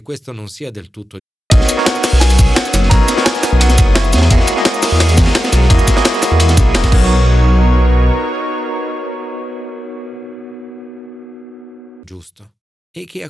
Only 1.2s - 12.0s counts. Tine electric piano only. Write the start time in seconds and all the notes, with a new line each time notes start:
1.51 B3 D#4 F#4 A#4 C#5
1.77 B3 D#4 F#4 A#4 C#5
2.90 B3 D#4 F#4 A#4 C#5
3.16 B3 D#4 F#4 A#4 C#5
3.95 A#3 E4 F#4 G#4 C#5
4.30 A#3 E4 F#4 G#4 D#5
4.56 A#3 E4 F#4 G#4 D#5
5.69 A#3 E4 F#4 G#4 D#5
5.96 A#3 E4 F#4 G#4 D#5
6.74 A#3 E4 F#4 G#4 D#5
6.91 B3 D#4 F#4 A#4 C#5